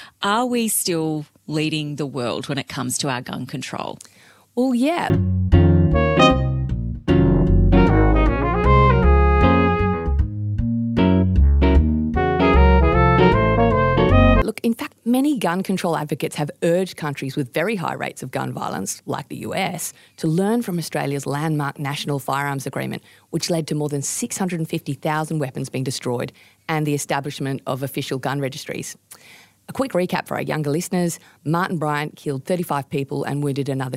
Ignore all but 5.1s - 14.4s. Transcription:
X:1
M:4/4
L:1/8
Q:"Swing" 1/4=154
K:Ebdor
V:1 name="Trumpet"
z4 d e z2 | z4 z B G E | (3D F A c B A4- | A2 z6 |
z4 G A B A | =A B c d c d e c |]
V:2 name="Hollow-body jazz guitar"
z2 [E,DF]3 [E,G,DF] z2 | z2 [E,G,DF]3 [E,G,DF] z2 | z6 [B,DAc] z | z6 [G,D_FB] z |
z [G,D_FB] z3 [G,DFB] z2 | z [F,EG=A] z3 [F,EGA] z2 |]
V:3 name="Trombone" clef=bass
z4 B, C z2 | z4 z G, E, C, | (3B,, D, F, A, G, F,4 | z8 |
z4 D, _F, G, F, | F, G, =A, B, A, B, C A, |]
V:4 name="Upright bass" clef=bass
G,,2 F,,2 E,,2 C,,2 | B,,, z F,,,2 G,,,2 A,,,2 | B,,,2 C,,2 D,,2 F,,2 | (3G,, _F,, D,, A,,2 B,,2 G,,2 |
D,,2 E,,2 _F,,2 D,,2 | C,,2 =A,,,2 F,,,2 G,,,2 |]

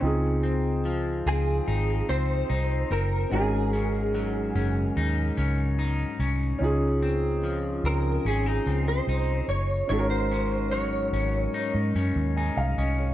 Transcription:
X:1
M:4/4
L:1/16
Q:1/4=73
K:Db
V:1 name="Clean electric guitar"
z6 A4 c4 B2 | A12- A2 z2 | z6 B2 A3 c3 d2 | d c3 d6 z6 |]
V:2 name="Upright piano"
[CEFA]16 | [CDEGB]16 | [DEFA]16 | [DEG=AB]12 _a f e d |]
V:3 name="Clean electric guitar"
z2 C2 F,2 C2 E2 C2 E2 C2 | A,,2 D2 G,2 D2 E2 D2 E2 D2 | z2 C2 F,2 C2 D E C2 E4 | A,,2 D2 G,2 D2 E2 D2 E2 D2 |]
V:4 name="Fingered electric bass" clef=bass
D,,6 D,,2 A,,,2 D,,2 C,,2 G,,,2 | A,,,6 G,,,2 E,,2 D,,4 C,,2 | D,,6 D,,2 A,,,2 D,,2 C,,2 G,,,2 | A,,,6 A,,,2 z A,, G,, E,,2 C,, C,,2 |]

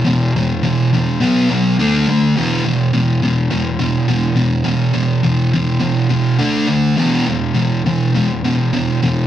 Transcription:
X:1
M:4/4
L:1/8
Q:1/4=104
K:Dmix
V:1 name="Distorted electric guitar" clef=bass
[E,,B,,] [E,,B,,] [E,,B,,] [E,,B,,] [B,,F,B,] [B,,F,] [D,A,D] [D,A,] | [E,,B,,E,] [E,,B,,] [E,,B,,] [E,,B,,] [E,,B,,] [E,,B,,] [E,,B,,] [E,,B,,] | [E,,B,,] [E,,B,,] [E,,B,,] [E,,B,,] [E,,B,,] [E,,B,,] [D,A,D] [D,A,] | [E,,B,,E,] [E,,B,,] [E,,B,,] [E,,B,,] [E,,B,,] [E,,B,,] [E,,B,,] [E,,B,,] |]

